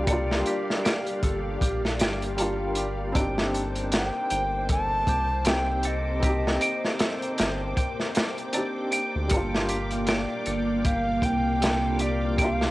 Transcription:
Already playing: C2 G3 A#3 D4 F4 G4 A#4 D5 F5
0.04 G3 A#3, kick, closed hi-hat
0.08 D4 A4
0.13 F4
0.31 snare
0.46 G4, closed hi-hat
0.70 snare
0.85 G5, snare, closed hi-hat
1.07 closed hi-hat
1.23 G1 A4, kick, closed hi-hat
1.61 A#1 G4, kick, closed hi-hat
1.85 snare
1.99 G1 G5, snare, closed hi-hat
2.22 closed hi-hat
2.37 G3 A#3 D4 A4, closed hi-hat
2.41 F4
2.75 G4, closed hi-hat
3.12 G1 C4 D4 C5 G5 D6, kick, closed hi-hat
3.18 D#4 G4
3.38 snare
3.54 A4, closed hi-hat
3.75 closed hi-hat
3.92 G4, snare, closed hi-hat
3.97 G5
4.30 G1 G5, closed hi-hat
4.69 A4 A5, kick, closed hi-hat
5.07 C2 G4, kick, closed hi-hat
5.45 C4 D#4 G5, snare, closed hi-hat
5.49 G4 G5
5.83 A4, closed hi-hat
5.87 D#5
6.20 C4 G4, kick, closed hi-hat
6.26 D#4 G4
6.47 snare
6.61 G5, closed hi-hat
6.85 snare
6.99 A4, snare, closed hi-hat
7.22 closed hi-hat
7.38 G1 G4, snare, closed hi-hat
7.77 G5, kick, closed hi-hat
8.00 snare
8.15 G3, snare, closed hi-hat
8.38 closed hi-hat
8.53 C4 D4 D#4 D5, closed hi-hat
8.57 G4
8.92 G5, closed hi-hat
9.16 D2
9.28 G1 G3 A#3 A4 F5, kick, closed hi-hat
9.33 D4 F4
9.55 snare
9.69 G4, closed hi-hat
9.91 closed hi-hat
10.07 D5 G5, snare, closed hi-hat
10.46 G1 A4, closed hi-hat
10.85 G4 F5, kick, closed hi-hat
11.22 C2 G5, kick, closed hi-hat
11.61 G3 A#3 D4 A4, snare, closed hi-hat
11.65 F4
11.99 G4 D5, closed hi-hat
12.36 G3 A#3 G5, kick, closed hi-hat
12.41 D4 F4 F5
12.61 snare

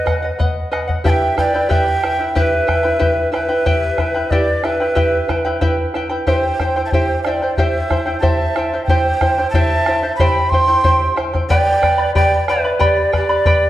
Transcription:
Already playing: B4 D#5
0.06 B4 D#5 F#5, bombo rim, bombo low
0.22 D#5 F#5
0.39 B4 D#5 F#5, bombo low
0.71 B4 D#5 F#5, bombo rim
0.88 D#5 F#5, bombo low
1.04 E4 G4 B4 E5 G5 A5, bombo low
1.10 G5
1.37 E4 B4 D5 E5 G5, bombo rim, bombo low
1.54 E4 B4 G5
1.69 E4 G4 B4 E5 G5, bombo low
2.03 E4 B4 E5 G5, bombo rim
2.18 E4 B4 G5
2.35 E4 G4 B4 E5 G5, bombo low
2.67 E4 B4 E5 G5, bombo rim, bombo low
2.83 E4 B4 G5
2.99 E4 G4 B4 E5 G5, bombo low
3.32 E4 B4 E5 G5, bombo rim
3.49 E4 B4 G5
3.66 E4 G4 B4 E5 G5, bombo low
3.98 E4 B4 E5 G5, bombo rim, bombo low
4.14 E4 B4 G5
4.31 E4 G4 B4 D5 E5 G5, bombo low
4.64 E4 B4 E5 G5, bombo rim
4.80 E4 B4 G5
4.95 E4 G4 B4 E5 G5, bombo low
5.28 E4 B4 E5 G5, bombo rim, bombo low
5.45 E4 B4 G5
5.61 E4 G4 B4 E5 G5, bombo low
5.94 E4 B4 E5 G5, bombo rim
6.09 E4 B4 G5
6.27 E4 G4 C5 E5 G5, bombo low
6.60 E4 C5 E5 G5, bombo rim, bombo low
6.76 E4 C5 G5
6.85 E5 A5
6.91 E4 G4 C5 E5 G5, bombo low
7.23 E4 C5 D5 E5 G5, bombo rim
7.27 G5
7.42 E4 C5 G5
7.56 E4 G4 C5 E5 G5, bombo low
7.90 E4 C5 E5 G5, bombo rim, bombo low
8.06 E4 C5 G5
8.20 E4 G4 C5 E5 G5 A5, bombo low
8.56 E4 C5 E5 G5, bombo rim
8.73 E4 C5 G5
8.85 C5 G5, bombo low
8.89 E4 G4 C5 E5 G5
9.21 E4 C5 E5 G5, bombo rim, bombo low
9.38 E4 C5 G5
9.50 E5 A5, bombo low
9.55 E4 G4 C5 E5 G5
9.86 E4 C5 E5 G5, bombo rim
10.03 E4 C5 G5
10.16 G4 E5 G5 B5, bombo low
10.20 E4 C5 G5
10.50 E4 E5 G5 C6, bombo low
10.54 C5 G5
10.68 E4 C5 G5
10.84 E4 G4 C5 E5 G5, bombo low
11.16 E4 C5 E5 G5, bombo rim
11.33 E4 C5 G5, bombo low
11.49 G4 B4 D5 G5 B5, bombo low
11.82 B4 D5 G5 B5, bombo rim, bombo low
11.98 B4 D5 B5
12.15 G4 B4 D5 G5 B5, bombo low
12.48 B4 D5 E5 G5 B5, bombo rim
12.64 B4 D5 B5
12.79 G4 B4 D5 G5 B5, bombo low
13.12 B4 D5 G5 B5, bombo rim, bombo low
13.16 G4
13.29 B4 D5 B5
13.45 G4 B4 D5 G5 B5, bombo low

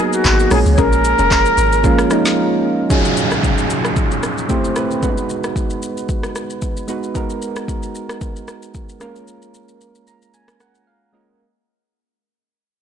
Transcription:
Already playing: F#3 A#3
0.00 B3 D#4 G#4
0.06 G#4
0.13 F#4, shaker
0.25 G#1, kick, clap, shaker
0.39 shaker
0.50 A#1 F3 G#3 A#3 C#4 F#4 G#4 A#4, cross-stick, open hi-hat, shaker
0.59 G#4
0.66 C#2, shaker
0.72 C#5
0.78 A#1 C#4 G#4 A#4, kick, shaker
0.92 shaker
1.05 shaker
1.19 F1 C#4 G#4 A#4, shaker
1.31 kick, clap, shaker
1.46 shaker
1.58 G#1, shaker
1.73 shaker
1.83 F3 G#3 A#3 C#4 F4, kick, shaker
1.98 cross-stick, shaker
2.10 F3 G#3 A#3 C#4 D#4, cross-stick, shaker
2.25 snare, shaker
2.89 F#3 C#4 D#4 F4 G#4, kick, downlifter, shaker
3.05 shaker
3.17 shaker
3.31 cross-stick, shaker
3.43 kick, shaker
3.58 shaker
3.70 shaker
3.85 cross-stick, shaker
3.96 kick, shaker
4.11 shaker
4.23 cross-stick, shaker
4.38 shaker
4.49 A3 C4 E4 G4 C5, kick, shaker
4.64 shaker
4.75 A3 C4 E4 G4 B4, cross-stick, shaker
4.91 shaker
5.02 G#3 B3 C#4 F#4 B4, kick, shaker
5.09 D#4
5.17 shaker
5.30 shaker
5.44 cross-stick, shaker
5.56 kick, shaker
5.70 shaker
5.83 shaker
5.97 shaker
6.09 kick, shaker
6.23 cross-stick, shaker
6.36 cross-stick, shaker
6.50 shaker
6.62 kick, shaker
6.77 shaker
6.88 G#3 B3 D#4 F#4 B4, shaker
7.03 shaker
7.14 G#3 B3 D#4 F#4 A#4, kick, shaker
7.30 shaker
7.42 shaker
7.56 cross-stick, shaker
7.68 kick, shaker
7.83 shaker
7.95 shaker
8.09 cross-stick, shaker
8.21 kick, shaker
8.36 shaker
8.48 cross-stick, shaker
8.63 shaker
8.74 kick, shaker
8.89 shaker
9.00 G#3 A#3 C#4 F4 A#4, cross-stick, shaker
9.16 shaker
9.28 shaker
9.42 shaker
9.54 shaker
9.68 shaker
9.81 shaker
9.95 shaker
10.07 A#5, shaker
10.22 shaker
10.34 G#5, shaker
10.48 cross-stick, shaker
10.60 F#5, cross-stick, shaker
10.75 shaker
10.87 F5
11.12 G#3 A#3 C#4 F4 A#4 D#5

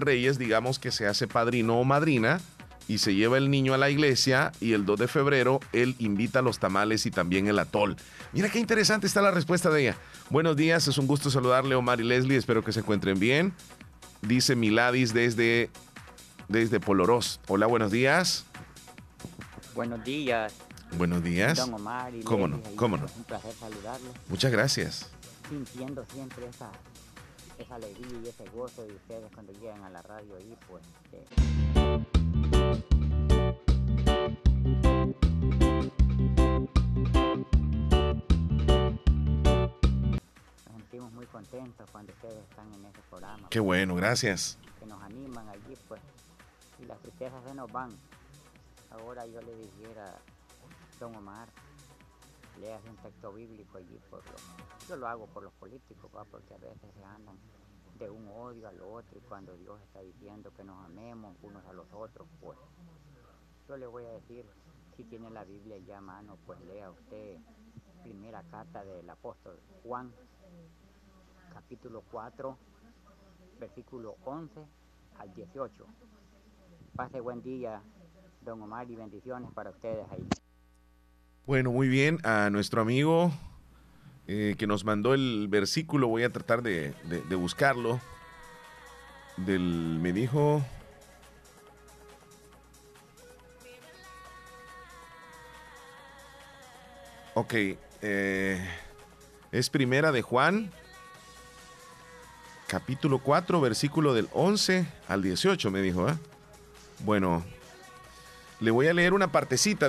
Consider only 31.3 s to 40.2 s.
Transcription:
31.37 D2, kick, crash
31.57 D2 A2
31.75 D2 A3 D4 F#4 A4 D5, kick, closed hi-hat
31.95 D2 A2
32.14 E2, kick, cross-stick
32.34 D2 A2
32.52 C2 A3 D4 F#4 A4 D5, kick, closed hi-hat
32.72 D2 A2, cross-stick
32.91 D2, kick
33.11 D2 A2
33.30 B1 A3 D4 F#4 A4 D5, kick, closed hi-hat
33.68 C2, kick, cross-stick
33.88 D2 A2
34.06 A3 D4 F#4 A4 D5, kick, closed hi-hat
34.26 D2 A2
34.46 C2, kick
34.65 C3 G3
34.83 C2 C4 E4 G4 C5, kick, closed hi-hat
35.04 C3 G3
35.22 E2, kick, cross-stick
35.42 C2 C3 G3
35.60 D2 C4 E4 G4 C5, kick, closed hi-hat
35.80 C3 G3, cross-stick
35.99 C2, kick
36.19 C3 G3
36.37 C2 C4 E4 G4 C5, kick, closed hi-hat
36.57 C3 G3
36.76 B1, kick, cross-stick
36.96 C3 G3
37.14 C4 E4 G4 C5, kick, closed hi-hat
37.34 C3 G3, muted clean electric guitar stroke
37.53 D2, kick
37.73 D2 A2
37.91 D2 A3 D4 F#4 A4 D5, kick, closed hi-hat
38.12 D2 A2
38.30 E2, kick, cross-stick
38.50 D2 A2
38.68 C2 A3 D4 F#4 A4 D5, kick, closed hi-hat
38.88 D2 A2
39.07 D2, kick
39.27 D2 A2
39.45 B1 A3 D4 F#4 A4 D5, kick, closed hi-hat
39.83 C2, kick, cross-stick
40.03 D2 A2

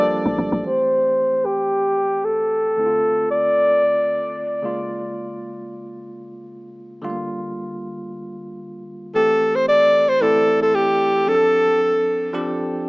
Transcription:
Already playing: F3 G3 A#3 D4 G4 A4 D5
0.26 A1
0.39 G1
0.52 A1
0.65 E3 A3 C4 G4 C5
1.45 G4
2.25 A4
2.77 D3 A3 C4 E4
2.86 F4
3.31 D5
4.62 C#3 G#3 A#3 F4
7.02 D3 G3 A3 F4
7.10 A#3
9.15 E3 A3 C4 G4 A4
9.55 C5
9.69 D5
10.09 C5
10.21 E3 A3 C4 E4 A4
10.62 A4
10.75 G4
11.27 F3 C4 D4 G#4 A4
11.35 A4
12.33 F3 C4 D4 G4

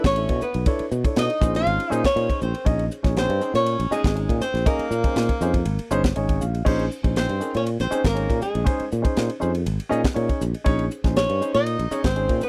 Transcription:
0.04 A1 C#4 C#5, kick, snare, ride
0.16 D4 E4 A4 E5, ride
0.29 B2, kick, ride
0.41 B3 B4, muted fretless electric bass stroke, hi-hat pedal
0.54 B1 A4 D5, ride
0.66 D4 E4 A4 C#5, kick, ride
0.79 muted fretless electric bass stroke, ride
0.91 B2, hi-hat pedal
1.04 D4 E4 A4 C#5, kick, ride
1.16 B2 D#4 D#5, snare, ride
1.30 ride
1.41 A#1 C#4 D#4 G#4 C5, kick, hi-hat pedal
1.55 F4 F5, snare, ride
1.67 G#1, ride
1.80 muted fretless electric bass stroke, ride
1.90 A#2 C#4 D#4 G#4 C5, hi-hat pedal
2.04 C#4 G#4 C#5, kick, snare, ride
2.15 A#2 C#4 D#4 G#4 C5, ride
2.29 kick, ride
2.41 A#1 C4 C5, hi-hat pedal
2.54 G#4 A#4, ride
2.65 A#1 C#4 D#4 G#4 D#5, kick, ride
2.79 ride
2.90 G#4 C#5, hi-hat pedal
3.03 A#1 C#4 D#4 G#4 C#5, kick, snare, ride
3.17 C4 C5, snare, ride
3.29 G2, ride
3.41 C#4 D#4 G#4 C5, hi-hat pedal
3.54 A#2 C#4 G#4 A#4 C#5, snare, ride
3.66 ride
3.79 A#1, ride
3.91 G#3 C#4 D#4 G#4 D#5, muted fretless electric bass stroke, hi-hat pedal
4.04 G#1 G#4, kick, snare, ride
4.15 C#4 D#4 G#4 D#5, ride
4.29 A#2, kick, ride
4.41 C4 C5, muted fretless electric bass stroke, hi-hat pedal
4.54 A#1 G#4 A#4, snare, ride
4.66 A#3 C#4 D#4 G#4 A#4 D#5, kick, ride
4.79 muted fretless electric bass stroke, ride
4.91 A#2, hi-hat pedal
5.04 C#4 D#4 G#4 C5, kick, ride
5.16 A#2, snare, ride
5.29 kick, ride
5.41 F2 C#4 D#4 G#4 C5, hi-hat pedal
5.54 G#4, kick, ride
5.65 G#1, ride
5.79 muted fretless electric bass stroke, ride
5.91 G1 C#4 D#4 G#4 C5 C#5, hi-hat pedal
6.04 G#4 C5, kick, snare, ride
6.16 G#1 C#4 D#4 G#4 C#5 D#5, ride
6.29 kick, ride
6.41 A#1 F5, hi-hat pedal
6.53 G#4 D#5, ride
6.65 A#1 C#4 D#4 G#4 C5, kick, crash
6.79 ride
6.90 G#4 C5, hi-hat pedal
7.03 A#1 C#4 D#4 G#4 C5, kick, ride
7.16 C4 C5, snare, ride
7.29 G2, ride
7.40 C#4 D#4 G#4 A#4, hi-hat pedal
7.54 A#2 C#4 G#4 C#5, ride
7.66 ride
7.80 A#1 C4 C5, snare, ride
7.91 C#4 D#4 G#4 C5, hi-hat pedal
8.04 G#1 G#4 A#4, kick, snare, ride
8.08 A#3
8.14 C#4 D#4 G#4 C#5, ride
8.30 A#2, kick, ride
8.42 G#3 G#4, muted fretless electric bass stroke, hi-hat pedal
8.53 A#1 G#4 C5, ride
8.64 C#4 D#4 G#4 C5, kick, ride
8.80 muted fretless electric bass stroke, ride
8.90 A#2 G#4 C#5, hi-hat pedal
9.02 C#4 D#4 G#4 C5, kick, ride
9.17 A#2, snare, ride
9.30 ride
9.40 F2 C#4 D#4 G#4 C5, hi-hat pedal
9.53 G#4 A#4, ride
9.66 G#1, ride
9.80 muted fretless electric bass stroke, ride
9.89 A#2 C#4 D#4 G#4 D#5, hi-hat pedal
10.04 kick, snare, ride
10.14 A#2 C#4 D#4 G#4 C#5, ride
10.29 kick, ride
10.41 A#1, hi-hat pedal
10.54 G#4 D#5, ride
10.64 A#1 C#4 D#4 G#4 C#5, kick, ride
10.79 ride
10.91 G#4 C5, hi-hat pedal
11.04 A#1 C#4 D#4 G#4 C5, kick, snare, ride
11.16 C#4 C#5, snare, ride
11.29 G2, ride
11.40 C#4 D#4 G#4 C5, hi-hat pedal
11.54 A#2 D#4 D#5, snare, ride
11.66 ride
11.79 A#1, ride
11.91 C#4 D#4 G#4 C#5, hi-hat pedal
12.04 G#1 C4 C5, kick, snare, ride
12.16 C#4 D#4 G#4 C5, ride
12.29 A#2, kick, ride
12.41 B3 B4, muted fretless electric bass stroke, hi-hat pedal

